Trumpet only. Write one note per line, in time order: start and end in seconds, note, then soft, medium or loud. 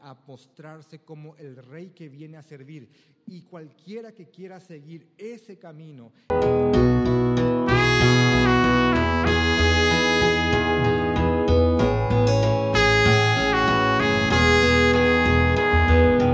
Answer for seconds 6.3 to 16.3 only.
6.30 6.42 B4 loud
7.69 8.47 G#4 loud
8.46 8.94 F#4 loud
8.93 9.27 E4 medium
9.25 11.46 G#4 loud
12.75 13.55 G#4 loud
13.53 14.02 F#4 loud
14.00 14.31 G#4 loud
14.31 14.90 G#4 loud
14.94 15.53 G#4 loud
15.57 16.16 G#4 medium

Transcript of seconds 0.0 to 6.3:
a postrarse como el rey que viene a servir y cualquiera que quiera seguir ese camino